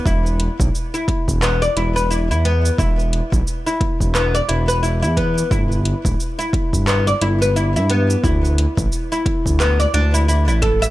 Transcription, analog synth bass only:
X:1
M:4/4
L:1/16
Q:"Swing 16ths" 1/4=88
K:Em
V:1 name="Analog synth bass" clef=bass
E,,,2 z B,,, z3 E,,,2 z E,,,3 E,,2 z | E,,,2 z B,,, z3 E,,,2 z E,,,3 E,,2 z | G,,,2 z D,,, z3 G,,,2 z G,,,3 G,,2 z | D,,2 z A,,, z3 D,,2 z D,,3 A,,,2 z |]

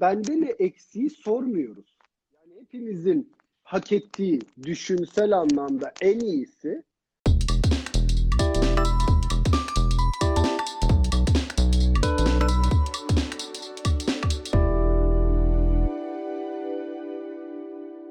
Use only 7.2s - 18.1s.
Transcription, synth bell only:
X:1
M:4/4
L:1/16
Q:"Swing 16ths" 1/4=132
K:Edor
V:1 name="Synth bell"
z12 z e' b b | z4 d' d' z2 b b z a a a3 | z12 z e' b b | z16 |
z16 | z16 |]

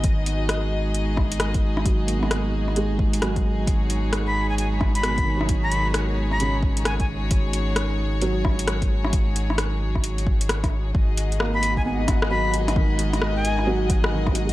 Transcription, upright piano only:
X:1
M:4/4
L:1/16
Q:"Swing 16ths" 1/4=132
K:G#m
V:1 name="Upright piano" clef=bass
B,6- B, z8 z | F, A, B,6 G,4 F,4- | F,6- F, z4 z B,, D, F,2- | F,8 C,8- |
C,3 z4 z F,8- | F,3 z12 z | z4 A,4 B,4 F,4 | D,8 F,4 D, F, G,2 |]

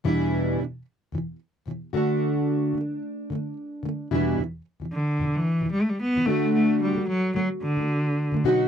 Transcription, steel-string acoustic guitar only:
X:1
M:4/4
L:1/16
Q:"Swing 16ths" 1/4=111
K:Em
V:1 name="Steel-string acoustic guitar" clef=bass
[E,,B,,E,G,DE]4 [E,,B,,E,]2 z2 [E,,B,,E,]2 z2 [E,,B,,E,]2 [D,A,DF]2- | [D,A,DF]4 [D,A,]2 z2 [D,A,]2 z2 [D,A,]2 [E,,B,,E,G,DE]2 | [E,,B,,E,]2 z [E,,B,,E,]2 z [E,,B,,E,]2 z [E,,B,,E,]2 z2 [E,,B,,E,] [D,A,DF]2- | [D,A,DF]3 [D,A,]2 z [D,A,]2 z [D,A,]2 z2 [D,A,] [B,,F,B,^DF]2 |]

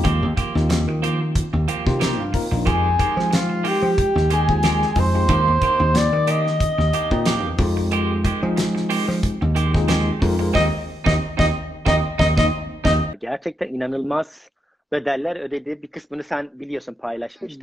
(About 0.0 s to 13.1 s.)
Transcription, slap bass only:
X:1
M:4/4
L:1/16
Q:"Swing 16ths" 1/4=91
K:Fdor
V:1 name="Slap bass" clef=bass
E,, E,, z E,, E,, E,4 E,, z C,2 G,, z B,,, | F,,2 z F,4 F, z E,,4- E,, F,,2 | E,, E,, z E,, E,, E,4 E,, z B,,2 =E,, F,,2- | F,,3 F,4 F, z E,,4- E,, F,,2 |
E,, z2 E,, z E,, z2 E,, z E,, E,, z2 E,, z |]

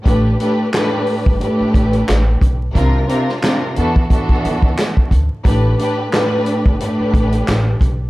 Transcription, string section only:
X:1
M:4/4
L:1/8
Q:"Swing 16ths" 1/4=89
K:Am
V:1 name="String section"
[A,,A,DGB] [A,,A,DGB] [A,,A,DGB]2 [A,,A,DGB]3 z | [C,CDF_B] [C,CDFB] [C,CDFB] [E,=B,D^FA] [E,B,DFA]3 z | [A,,A,DGB] [A,,A,DGB] [A,,A,DGB]2 [A,,A,DGB]3 z |]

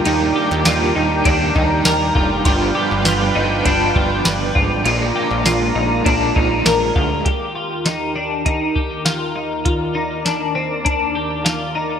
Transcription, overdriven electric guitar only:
X:1
M:4/4
L:1/8
Q:1/4=100
K:Eb
V:1 name="Overdriven electric guitar" clef=bass
[E,G,B,D]2 [E,G,B,D]2 [E,G,B,D]4 | [G,,D,F,=B,D]3 [F,B,D] [G,,D,F,B,D]4 | [B,,F,A,D]4 [B,,F,A,D]4 | z8 |
z8 |]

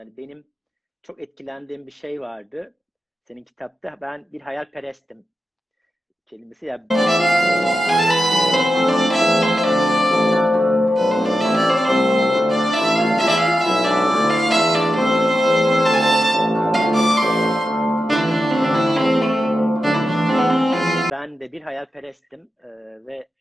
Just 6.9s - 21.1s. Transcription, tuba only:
X:1
M:2/4
L:1/8
Q:1/4=135
K:none
V:1 name="Tuba" clef=bass
E,,2 B,,,2 | E,,2 B,,,2 | F,,2 E,,2 | D,,2 A,,,2 |
D,,2 B,,,2 | A,,,2 C,,2 | D,,2 A,,,2 | E,,2 B,,,2 |
D,,2 E,,2 | A,,,2 E,,2 | D,,2 A,,,2 | D,,2 A,,,2 |
D,,2 A,,,2 | A,,,2 E,,2 | D,,2 B,,,2 | E,,2 E,,2 |]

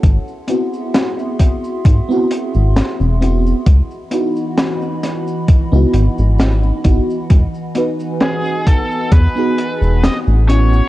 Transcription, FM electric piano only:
X:1
M:4/4
L:1/16
Q:"Swing 16ths" 1/4=66
K:E
V:1 name="FM electric piano"
z2 [B,^B,EF]6- [=B,^B,EF] [=B,^B,EF]4- [=B,^B,EF] [=B,^B,EF] z | z2 [B,DEF]6- [B,DEF] [B,DEF]4- [B,DEF] [B,DEF] z | z2 [B,DFB]6- [B,DFB] [B,DFG]4- [B,DFG] [B,CEF] z |]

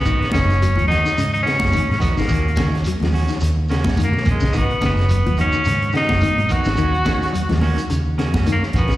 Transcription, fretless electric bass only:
X:1
M:4/4
L:1/16
Q:"Swing 16ths" 1/4=107
K:G#dor
V:1 name="Fretless electric bass" clef=bass
G,,, z F,,,3 D,,2 z G,,2 z F,,, z G,, z G,,, | D,,2 D,2 z D,,2 z D,,3 F,,2 z A,,, z | G,,, z F,,,3 D,,2 z G,,2 z F,,, z G,, z G,,, | D,,2 D,2 z D,,2 z D,,3 F,,2 z A,,, z |]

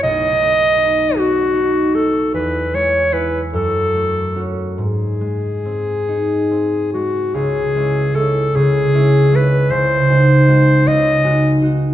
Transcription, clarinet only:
X:1
M:6/8
L:1/8
Q:3/8=50
K:C#m
V:1 name="Clarinet"
d3 F2 A | B c B A2 z | G4- G F | G2 A G2 B |
^B3 d2 z |]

